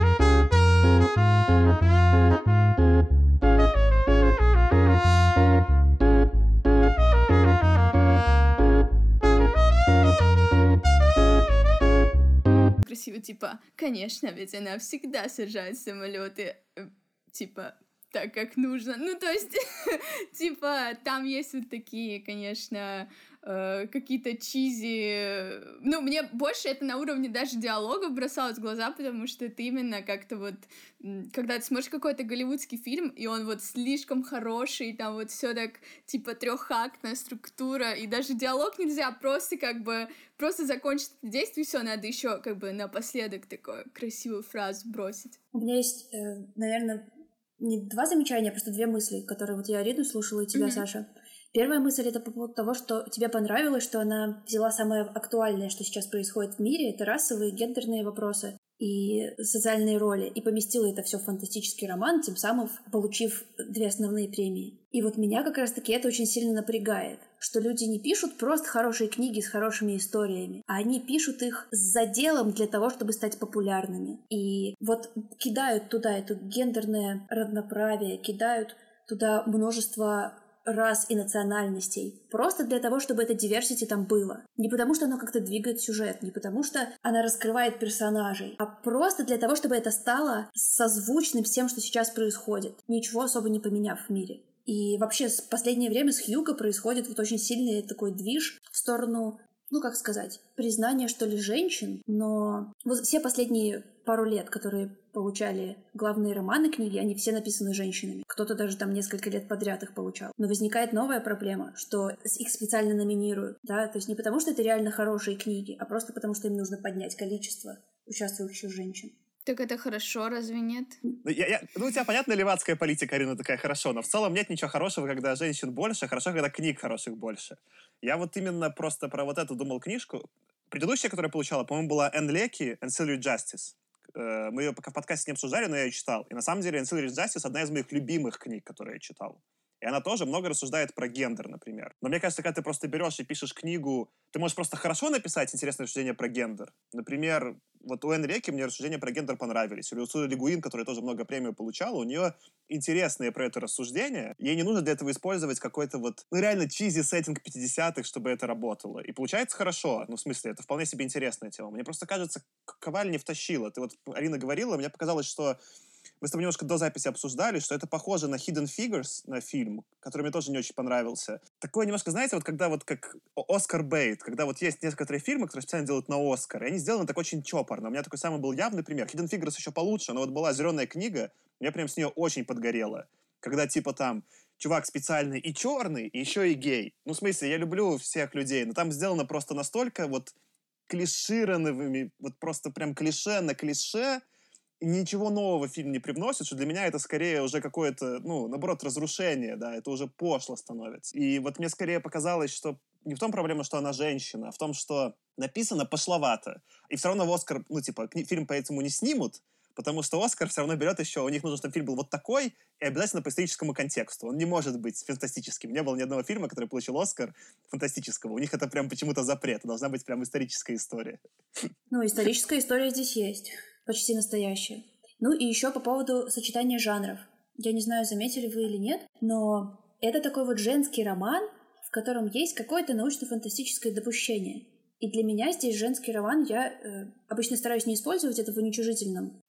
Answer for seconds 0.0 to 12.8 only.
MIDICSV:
0, 0, Header, 1, 4, 480
1, 0, Start_track
1, 0, Tempo, 322754
1, 766, Time_signature, 4, 2, 24, 8
1, 19079, End_track
2, 0, Start_track
2, 0, Title_t, "Trumpet"
2, 0, Program_c, 0, 56
2, 49, Note_on_c, 0, 70, 96
2, 282, Note_off_c, 0, 70, 0
2, 291, Note_on_c, 0, 68, 97
2, 624, Note_off_c, 0, 68, 0
2, 769, Note_on_c, 0, 70, 111
2, 1439, Note_off_c, 0, 70, 0
2, 1491, Note_on_c, 0, 68, 97
2, 1713, Note_off_c, 0, 68, 0
2, 1734, Note_on_c, 0, 65, 97
2, 2460, Note_on_c, 0, 63, 79
2, 2483, Note_off_c, 0, 65, 0
2, 2690, Note_off_c, 0, 63, 0
2, 2699, Note_on_c, 0, 65, 96
2, 3365, Note_off_c, 0, 65, 0
2, 3428, Note_on_c, 0, 63, 79
2, 3532, Note_off_c, 0, 63, 0
2, 3671, Note_on_c, 0, 65, 76
2, 4109, Note_off_c, 0, 65, 0
2, 5096, Note_on_c, 0, 77, 78
2, 5319, Note_off_c, 0, 77, 0
2, 5328, Note_on_c, 0, 75, 90
2, 5571, Note_on_c, 0, 73, 84
2, 5594, Note_off_c, 0, 75, 0
2, 5805, Note_off_c, 0, 73, 0
2, 5817, Note_on_c, 0, 72, 76
2, 6049, Note_on_c, 0, 73, 86
2, 6071, Note_off_c, 0, 72, 0
2, 6286, Note_on_c, 0, 72, 77
2, 6308, Note_off_c, 0, 73, 0
2, 6525, Note_on_c, 0, 68, 86
2, 6547, Note_off_c, 0, 72, 0
2, 6767, Note_on_c, 0, 65, 82
2, 6790, Note_off_c, 0, 68, 0
2, 7009, Note_on_c, 0, 68, 84
2, 7031, Note_off_c, 0, 65, 0
2, 7248, Note_on_c, 0, 65, 111
2, 7270, Note_off_c, 0, 68, 0
2, 8647, Note_off_c, 0, 65, 0
2, 10138, Note_on_c, 0, 77, 80
2, 10371, Note_on_c, 0, 75, 90
2, 10394, Note_off_c, 0, 77, 0
2, 10609, Note_on_c, 0, 70, 87
2, 10632, Note_off_c, 0, 75, 0
2, 10847, Note_on_c, 0, 68, 92
2, 10869, Note_off_c, 0, 70, 0
2, 11080, Note_on_c, 0, 65, 91
2, 11102, Note_off_c, 0, 68, 0
2, 11322, Note_on_c, 0, 63, 97
2, 11344, Note_off_c, 0, 65, 0
2, 11549, Note_on_c, 0, 58, 84
2, 11572, Note_off_c, 0, 63, 0
2, 11787, Note_off_c, 0, 58, 0
2, 11795, Note_on_c, 0, 58, 100
2, 13199, Note_off_c, 0, 58, 0
2, 13724, Note_on_c, 0, 68, 94
2, 13959, Note_off_c, 0, 68, 0
2, 13967, Note_on_c, 0, 70, 84
2, 14201, Note_on_c, 0, 75, 98
2, 14223, Note_off_c, 0, 70, 0
2, 14430, Note_off_c, 0, 75, 0
2, 14439, Note_on_c, 0, 77, 104
2, 14926, Note_on_c, 0, 75, 104
2, 14949, Note_off_c, 0, 77, 0
2, 15168, Note_on_c, 0, 70, 97
2, 15191, Note_off_c, 0, 75, 0
2, 15401, Note_off_c, 0, 70, 0
2, 15407, Note_on_c, 0, 70, 95
2, 15872, Note_off_c, 0, 70, 0
2, 16130, Note_on_c, 0, 77, 106
2, 16361, Note_off_c, 0, 77, 0
2, 16368, Note_on_c, 0, 75, 101
2, 17083, Note_on_c, 0, 73, 89
2, 17106, Note_off_c, 0, 75, 0
2, 17307, Note_off_c, 0, 73, 0
2, 17316, Note_on_c, 0, 75, 90
2, 17549, Note_off_c, 0, 75, 0
2, 17558, Note_on_c, 0, 73, 93
2, 18026, Note_off_c, 0, 73, 0
2, 19079, End_track
3, 0, Start_track
3, 0, Title_t, "Transistor combo organ"
3, 0, Program_c, 1, 18
3, 283, Note_on_c, 1, 61, 68
3, 286, Note_on_c, 1, 65, 64
3, 297, Note_on_c, 1, 67, 73
3, 621, Note_off_c, 1, 61, 0
3, 622, Note_off_c, 1, 65, 0
3, 627, Note_off_c, 1, 67, 0
3, 1239, Note_on_c, 1, 60, 72
3, 1243, Note_on_c, 1, 65, 67
3, 1250, Note_on_c, 1, 68, 80
3, 1579, Note_off_c, 1, 60, 0
3, 1581, Note_off_c, 1, 65, 0
3, 1585, Note_off_c, 1, 68, 0
3, 2197, Note_on_c, 1, 60, 68
3, 2208, Note_on_c, 1, 65, 63
3, 2210, Note_on_c, 1, 68, 75
3, 2540, Note_off_c, 1, 60, 0
3, 2545, Note_off_c, 1, 65, 0
3, 2546, Note_off_c, 1, 68, 0
3, 3161, Note_on_c, 1, 60, 71
3, 3168, Note_on_c, 1, 65, 69
3, 3172, Note_on_c, 1, 68, 72
3, 3502, Note_off_c, 1, 60, 0
3, 3506, Note_off_c, 1, 65, 0
3, 3508, Note_off_c, 1, 68, 0
3, 4126, Note_on_c, 1, 60, 63
3, 4138, Note_on_c, 1, 65, 60
3, 4140, Note_on_c, 1, 68, 78
3, 4465, Note_off_c, 1, 60, 0
3, 4471, Note_off_c, 1, 65, 0
3, 4472, Note_off_c, 1, 68, 0
3, 5089, Note_on_c, 1, 61, 74
3, 5098, Note_on_c, 1, 65, 66
3, 5105, Note_on_c, 1, 68, 83
3, 5427, Note_off_c, 1, 61, 0
3, 5431, Note_off_c, 1, 65, 0
3, 5435, Note_off_c, 1, 68, 0
3, 6054, Note_on_c, 1, 61, 72
3, 6060, Note_on_c, 1, 65, 61
3, 6066, Note_on_c, 1, 68, 74
3, 6389, Note_off_c, 1, 61, 0
3, 6393, Note_off_c, 1, 65, 0
3, 6396, Note_off_c, 1, 68, 0
3, 7006, Note_on_c, 1, 61, 79
3, 7012, Note_on_c, 1, 65, 73
3, 7018, Note_on_c, 1, 70, 84
3, 7346, Note_off_c, 1, 61, 0
3, 7349, Note_off_c, 1, 65, 0
3, 7352, Note_off_c, 1, 70, 0
3, 7969, Note_on_c, 1, 61, 82
3, 7978, Note_on_c, 1, 65, 79
3, 7980, Note_on_c, 1, 70, 91
3, 8307, Note_off_c, 1, 61, 0
3, 8312, Note_off_c, 1, 65, 0
3, 8313, Note_off_c, 1, 70, 0
3, 8929, Note_on_c, 1, 61, 87
3, 8937, Note_on_c, 1, 65, 81
3, 8941, Note_on_c, 1, 68, 101
3, 9267, Note_off_c, 1, 61, 0
3, 9271, Note_off_c, 1, 65, 0
3, 9273, Note_off_c, 1, 68, 0
3, 9888, Note_on_c, 1, 61, 88
3, 9897, Note_on_c, 1, 65, 82
3, 9900, Note_on_c, 1, 68, 96
3, 10226, Note_off_c, 1, 61, 0
3, 10230, Note_off_c, 1, 65, 0
3, 10232, Note_off_c, 1, 68, 0
3, 10841, Note_on_c, 1, 61, 73
3, 10847, Note_on_c, 1, 65, 72
3, 10850, Note_on_c, 1, 70, 80
3, 11182, Note_off_c, 1, 61, 0
3, 11185, Note_off_c, 1, 65, 0
3, 11187, Note_off_c, 1, 70, 0
3, 11797, Note_on_c, 1, 61, 68
3, 11806, Note_on_c, 1, 65, 62
3, 11810, Note_on_c, 1, 73, 82
3, 12140, Note_off_c, 1, 61, 0
3, 12144, Note_off_c, 1, 65, 0
3, 12146, Note_off_c, 1, 73, 0
3, 12763, Note_on_c, 1, 61, 88
3, 12770, Note_on_c, 1, 65, 86
3, 12774, Note_on_c, 1, 68, 95
3, 13102, Note_off_c, 1, 61, 0
3, 13106, Note_off_c, 1, 65, 0
3, 13108, Note_off_c, 1, 68, 0
3, 13726, Note_on_c, 1, 61, 72
3, 13734, Note_on_c, 1, 65, 67
3, 13740, Note_on_c, 1, 68, 79
3, 14063, Note_off_c, 1, 61, 0
3, 14067, Note_off_c, 1, 65, 0
3, 14070, Note_off_c, 1, 68, 0
3, 14682, Note_on_c, 1, 61, 74
3, 14689, Note_on_c, 1, 65, 68
3, 14697, Note_on_c, 1, 70, 87
3, 15021, Note_off_c, 1, 61, 0
3, 15024, Note_off_c, 1, 65, 0
3, 15028, Note_off_c, 1, 70, 0
3, 15634, Note_on_c, 1, 61, 78
3, 15641, Note_on_c, 1, 65, 66
3, 15646, Note_on_c, 1, 70, 84
3, 15976, Note_off_c, 1, 61, 0
3, 15980, Note_off_c, 1, 65, 0
3, 15982, Note_off_c, 1, 70, 0
3, 16600, Note_on_c, 1, 61, 74
3, 16609, Note_on_c, 1, 65, 67
3, 16616, Note_on_c, 1, 68, 86
3, 16938, Note_off_c, 1, 61, 0
3, 16943, Note_off_c, 1, 65, 0
3, 16946, Note_off_c, 1, 68, 0
3, 17561, Note_on_c, 1, 61, 69
3, 17567, Note_on_c, 1, 65, 68
3, 17574, Note_on_c, 1, 68, 75
3, 17898, Note_off_c, 1, 61, 0
3, 17902, Note_off_c, 1, 65, 0
3, 17905, Note_off_c, 1, 68, 0
3, 18522, Note_on_c, 1, 60, 91
3, 18525, Note_on_c, 1, 63, 81
3, 18531, Note_on_c, 1, 67, 102
3, 18858, Note_off_c, 1, 60, 0
3, 18860, Note_off_c, 1, 63, 0
3, 18863, Note_off_c, 1, 67, 0
3, 19079, End_track
4, 0, Start_track
4, 0, Title_t, "Sub bass"
4, 0, Program_c, 2, 38
4, 0, Note_on_c, 2, 41, 90
4, 188, Note_off_c, 2, 41, 0
4, 288, Note_on_c, 2, 37, 92
4, 671, Note_off_c, 2, 37, 0
4, 769, Note_on_c, 2, 41, 107
4, 1537, Note_off_c, 2, 41, 0
4, 1725, Note_on_c, 2, 44, 86
4, 2111, Note_off_c, 2, 44, 0
4, 2211, Note_on_c, 2, 41, 94
4, 2595, Note_off_c, 2, 41, 0
4, 2691, Note_on_c, 2, 41, 106
4, 3460, Note_off_c, 2, 41, 0
4, 3656, Note_on_c, 2, 44, 96
4, 4039, Note_off_c, 2, 44, 0
4, 4134, Note_on_c, 2, 39, 91
4, 4518, Note_off_c, 2, 39, 0
4, 4613, Note_on_c, 2, 37, 98
4, 4997, Note_off_c, 2, 37, 0
4, 5092, Note_on_c, 2, 32, 101
4, 5476, Note_off_c, 2, 32, 0
4, 5576, Note_on_c, 2, 32, 95
4, 5959, Note_off_c, 2, 32, 0
4, 6060, Note_on_c, 2, 32, 90
4, 6441, Note_off_c, 2, 32, 0
4, 6539, Note_on_c, 2, 34, 105
4, 6921, Note_off_c, 2, 34, 0
4, 7017, Note_on_c, 2, 41, 93
4, 7400, Note_off_c, 2, 41, 0
4, 7497, Note_on_c, 2, 41, 96
4, 7879, Note_off_c, 2, 41, 0
4, 7975, Note_on_c, 2, 41, 91
4, 8358, Note_off_c, 2, 41, 0
4, 8452, Note_on_c, 2, 37, 100
4, 8836, Note_off_c, 2, 37, 0
4, 8928, Note_on_c, 2, 32, 100
4, 9314, Note_off_c, 2, 32, 0
4, 9413, Note_on_c, 2, 32, 95
4, 9797, Note_off_c, 2, 32, 0
4, 9893, Note_on_c, 2, 32, 89
4, 10277, Note_off_c, 2, 32, 0
4, 10371, Note_on_c, 2, 34, 101
4, 10755, Note_off_c, 2, 34, 0
4, 10853, Note_on_c, 2, 41, 97
4, 11237, Note_off_c, 2, 41, 0
4, 11333, Note_on_c, 2, 41, 88
4, 11716, Note_off_c, 2, 41, 0
4, 11813, Note_on_c, 2, 41, 86
4, 12196, Note_off_c, 2, 41, 0
4, 12290, Note_on_c, 2, 37, 97
4, 12674, Note_off_c, 2, 37, 0
4, 12771, Note_on_c, 2, 32, 99
4, 13154, Note_off_c, 2, 32, 0
4, 13251, Note_on_c, 2, 32, 95
4, 13634, Note_off_c, 2, 32, 0
4, 13730, Note_on_c, 2, 32, 87
4, 14113, Note_off_c, 2, 32, 0
4, 14210, Note_on_c, 2, 34, 101
4, 14593, Note_off_c, 2, 34, 0
4, 14683, Note_on_c, 2, 41, 95
4, 15069, Note_off_c, 2, 41, 0
4, 15164, Note_on_c, 2, 41, 95
4, 15549, Note_off_c, 2, 41, 0
4, 15643, Note_on_c, 2, 41, 94
4, 16028, Note_off_c, 2, 41, 0
4, 16127, Note_on_c, 2, 37, 109
4, 16510, Note_off_c, 2, 37, 0
4, 16605, Note_on_c, 2, 32, 100
4, 16989, Note_off_c, 2, 32, 0
4, 17083, Note_on_c, 2, 32, 99
4, 17467, Note_off_c, 2, 32, 0
4, 17562, Note_on_c, 2, 32, 87
4, 17947, Note_off_c, 2, 32, 0
4, 18044, Note_on_c, 2, 36, 100
4, 18428, Note_off_c, 2, 36, 0
4, 18519, Note_on_c, 2, 43, 97
4, 18905, Note_off_c, 2, 43, 0
4, 19001, Note_on_c, 2, 43, 93
4, 19079, Note_off_c, 2, 43, 0
4, 19079, End_track
0, 0, End_of_file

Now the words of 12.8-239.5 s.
красивую, типа, конечно, ведь она всегда сажает самолеты, типа, так, как нужно. Ну, то есть, типа, там есть вот такие, конечно, э, какие-то чизи. Ну, мне больше это на уровне даже диалогов бросалось в глаза, потому что это именно как-то вот, когда ты смотришь какой-то голливудский фильм, и он вот слишком хороший, там вот все так, типа, трехактная структура, и даже диалог нельзя просто как бы, просто закончить действие, все, надо еще как бы напоследок такую красивую фразу бросить. У меня есть, э, наверное, не два замечания, а просто две мысли, которые вот я Арину слушала и тебя, mm-hmm. Саша. Первая мысль это по поводу того, что тебе понравилось, что она взяла самое актуальное, что сейчас происходит в мире, это расовые, гендерные вопросы и социальные роли, и поместила это все в фантастический роман, тем самым получив две основные премии. И вот меня как раз-таки это очень сильно напрягает, что люди не пишут просто хорошие книги с хорошими историями, а они пишут их с заделом для того, чтобы стать популярными. И вот кидают туда это гендерное равноправие, кидают туда множество рас и национальностей. Просто для того, чтобы это diversity там было. Не потому, что оно как-то двигает сюжет, не потому, что она раскрывает персонажей, а просто для того, чтобы это стало созвучным с тем, что сейчас происходит, ничего особо не поменяв в мире. И вообще в последнее время с Хьюго происходит вот очень сильный такой движ в сторону ну, как сказать, признание, что ли, женщин, но вот все последние пару лет, которые получали главные романы книги, они все написаны женщинами. Кто-то даже там несколько лет подряд их получал. Но возникает новая проблема, что их специально номинируют, да, то есть не потому, что это реально хорошие книги, а просто потому, что им нужно поднять количество участвующих женщин. Так это хорошо, разве нет? Ну, я, я, ну у тебя понятна левацкая политика, Арина, такая хорошо, но в целом нет ничего хорошего, когда женщин больше, хорошо, когда книг хороших больше. Я вот именно просто про вот эту думал книжку. Предыдущая, которую я получала, по-моему, была Энн Леки «Ancillary Justice». Мы ее пока в подкасте не обсуждали, но я ее читал. И на самом деле «Ancillary Justice»— одна из моих любимых книг, которые я читал. И она тоже много рассуждает про гендер, например. Но мне кажется, когда ты просто берешь и пишешь книгу, ты можешь просто хорошо написать интересное рассуждение про гендер. Например, вот у Энреки мне рассуждения про гендер понравились. Или у Суды Лигуин, которая тоже много премию получала, у нее интересные про это рассуждения. Ей не нужно для этого использовать какой-то вот, ну, реально чизи сеттинг 50-х, чтобы это работало. И получается хорошо. Ну, в смысле, это вполне себе интересная тема. Мне просто кажется, Коваль не втащила. Ты вот, Арина говорила, мне показалось, что мы с тобой немножко до записи обсуждали, что это похоже на Hidden Figures, на фильм, который мне тоже не очень понравился. Такое немножко, знаете, вот когда вот как Оскар Бейт, когда вот есть некоторые фильмы, которые специально делают на Оскар, и они сделаны так очень чопорно. У меня такой самый был явный пример. Hidden Figures еще получше, но вот была «Зеленая книга», мне прям с нее очень подгорело. Когда типа там чувак специальный и черный, и еще и гей. Ну, в смысле, я люблю всех людей, но там сделано просто настолько вот клишированными, вот просто прям клише на клише, ничего нового фильм не привносит, что для меня это скорее уже какое-то, ну, наоборот, разрушение, да, это уже пошло становится. И вот мне скорее показалось, что не в том проблема, что она женщина, а в том, что написано пошловато. И все равно в Оскар, ну, типа, фильм поэтому не снимут, потому что Оскар все равно берет еще, у них нужно, чтобы фильм был вот такой, и обязательно по историческому контексту. Он не может быть фантастическим. Не было ни одного фильма, который получил Оскар фантастического. У них это прям почему-то запрет. Должна быть прям историческая история. Ну, историческая история здесь есть почти настоящее. Ну и еще по поводу сочетания жанров. Я не знаю, заметили вы или нет, но это такой вот женский роман, в котором есть какое-то научно-фантастическое допущение. И для меня здесь женский роман, я э, обычно стараюсь не использовать это в уничижительном